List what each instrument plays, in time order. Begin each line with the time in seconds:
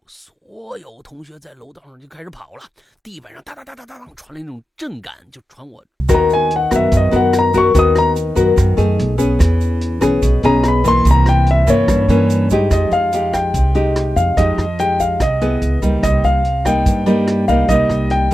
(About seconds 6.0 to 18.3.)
6.09 upright bass D#2, nylon-string guitar D#3 B3 F#4 A#4, kick, cross-stick, closed hi-hat, shaker
6.14 grand piano A#5
6.30 grand piano G#5, closed hi-hat, shaker
6.51 closed hi-hat
6.56 grand piano F#5
6.71 upright bass F#2, nylon-string guitar B3 F#4 A#4, kick, cross-stick, closed hi-hat, shaker
6.76 grand piano E5
6.91 upright bass F#2, nylon-string guitar D#3, kick, closed hi-hat, shaker
6.97 grand piano D#5
7.11 upright bass F#2, nylon-string guitar B3 F#4 A#4, closed hi-hat, shaker
7.16 grand piano F#5
7.33 cross-stick, closed hi-hat, shaker
7.39 grand piano A#5
7.54 nylon-string guitar B3 F#4 A#4, grand piano C#6, kick, closed hi-hat, shaker
7.74 upright bass D#2, nylon-string guitar D#3 B3 F#4 A#4, kick, closed hi-hat, shaker
7.79 grand piano D#6
7.95 grand piano A#5, cross-stick, closed hi-hat, shaker
8.16 closed hi-hat, shaker
8.35 upright bass F#2, nylon-string guitar B3 F#4 A#4, kick, closed hi-hat, shaker
8.56 upright bass F#2, nylon-string guitar D#3, kick, cross-stick, closed hi-hat, shaker
8.77 upright bass F#2, nylon-string guitar A3 D#4 G#4, closed hi-hat, shaker
8.99 upright bass B1, closed hi-hat
9.18 nylon-string guitar B3 C#4 G#4, kick, closed hi-hat, shaker
9.39 upright bass E2, nylon-string guitar E3, kick, cross-stick, closed hi-hat, shaker
9.61 closed hi-hat, shaker
9.81 closed hi-hat
10.01 upright bass B1, nylon-string guitar B3 C#4 G#4, kick, cross-stick, closed hi-hat, shaker
10.22 upright bass B1, nylon-string guitar B2, kick, closed hi-hat, shaker
10.43 upright bass B1, nylon-string guitar B3 C#4 G#4, grand piano A#5, closed hi-hat, shaker
10.63 grand piano A#5, cross-stick, closed hi-hat, shaker
10.68 grand piano B5
10.84 nylon-string guitar E3 A#3, grand piano C6, kick, closed hi-hat, shaker
11.05 upright bass C2, nylon-string guitar C3, kick, closed hi-hat, shaker
11.11 grand piano A#5
11.26 grand piano G5, cross-stick, closed hi-hat, shaker
11.46 closed hi-hat
11.51 grand piano E5
11.67 upright bass G2, nylon-string guitar E3 A#3 C#4, grand piano C#5, kick, closed hi-hat, shaker
11.88 upright bass G2, nylon-string guitar G2, kick, cross-stick, closed hi-hat, shaker
12.08 upright bass G2, nylon-string guitar E3 A#3 C#4, closed hi-hat, shaker
12.30 closed hi-hat, shaker
12.50 nylon-string guitar G#3 D#4 G4, kick, closed hi-hat, shaker
12.71 upright bass F2, nylon-string guitar F3, grand piano D#5, kick, cross-stick, closed hi-hat, shaker
12.91 upright bass F2, grand piano F5, closed hi-hat, shaker
13.13 nylon-string guitar G#3 D#4 G4, closed hi-hat, shaker
13.33 grand piano G5, kick, cross-stick, closed hi-hat, shaker
13.54 upright bass C2, nylon-string guitar C3, kick, closed hi-hat, shaker
13.75 nylon-string guitar G#3 D#4 G4, closed hi-hat, shaker
13.96 cross-stick, closed hi-hat
14.16 upright bass F2, grand piano F5, kick, closed hi-hat, shaker
14.37 upright bass F2, nylon-string guitar F3 G#3 D#4 G4, grand piano D#5, kick, closed hi-hat, shaker
14.58 upright bass F2, cross-stick, closed hi-hat, shaker
14.79 nylon-string guitar G#3 D#4 G4, grand piano G5, closed hi-hat, shaker
14.99 grand piano F5, kick, closed hi-hat, shaker
15.20 upright bass C2, nylon-string guitar C3, grand piano D#5, kick, cross-stick, closed hi-hat, shaker
15.41 nylon-string guitar B3 E4 G#4, closed hi-hat, shaker
15.62 upright bass C#2, closed hi-hat, shaker
15.82 upright bass C#2, nylon-string guitar G3 A#3 D#4, kick, closed hi-hat, shaker
16.03 upright bass C2, nylon-string guitar C3, grand piano D#5, kick, cross-stick, closed hi-hat, shaker
16.24 upright bass C2, grand piano F5, closed hi-hat, shaker
16.45 closed hi-hat
16.65 nylon-string guitar G3 A#3 D#4, grand piano G5, kick, cross-stick, closed hi-hat, shaker
16.86 upright bass G2, nylon-string guitar G2, kick, closed hi-hat, shaker
17.06 nylon-string guitar G3 A#3 D#4, closed hi-hat, shaker
17.27 cross-stick, closed hi-hat
17.48 upright bass C2, nylon-string guitar G3 A#3 D#4, grand piano F5, kick, closed hi-hat, shaker
17.68 upright bass C2, nylon-string guitar C3 G3 A#3 D#4, grand piano D#5, kick, closed hi-hat, shaker
17.89 upright bass C2, cross-stick, closed hi-hat, shaker
18.10 grand piano G5, closed hi-hat
18.31 nylon-string guitar G3, closed hi-hat